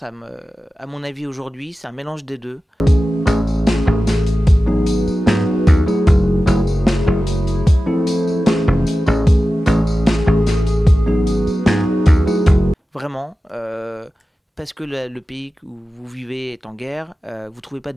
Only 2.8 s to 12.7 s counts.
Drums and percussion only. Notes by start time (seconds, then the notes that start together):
2.87 kick, closed hi-hat, tambourine
3.27 closed hi-hat, tambourine
3.47 tambourine
3.66 snare, closed hi-hat, tambourine
4.07 snare, closed hi-hat, tambourine
4.26 closed hi-hat, tambourine
4.47 kick, closed hi-hat, tambourine
4.86 closed hi-hat, tambourine
5.07 tambourine
5.27 snare, closed hi-hat, tambourine
5.67 kick, closed hi-hat, tambourine
5.88 tambourine
6.07 kick, closed hi-hat, tambourine
6.47 closed hi-hat, tambourine
6.67 tambourine
6.87 snare, closed hi-hat, tambourine
7.27 closed hi-hat, tambourine
7.47 closed hi-hat, tambourine
7.67 kick, closed hi-hat, tambourine
8.07 closed hi-hat, tambourine
8.27 tambourine
8.46 snare, closed hi-hat, tambourine
8.87 closed hi-hat, tambourine
9.06 tambourine
9.27 kick, closed hi-hat, tambourine
9.66 closed hi-hat, tambourine
9.87 tambourine
10.06 snare, closed hi-hat, tambourine
10.47 snare, closed hi-hat, tambourine
10.67 closed hi-hat, tambourine
10.87 kick, closed hi-hat, tambourine
11.27 closed hi-hat, tambourine
11.47 tambourine
11.66 snare, closed hi-hat, tambourine
12.06 kick, closed hi-hat, tambourine
12.27 tambourine
12.46 kick, closed hi-hat, tambourine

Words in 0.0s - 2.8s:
à, mon avis aujourd'hui, c'est un mélange des deux,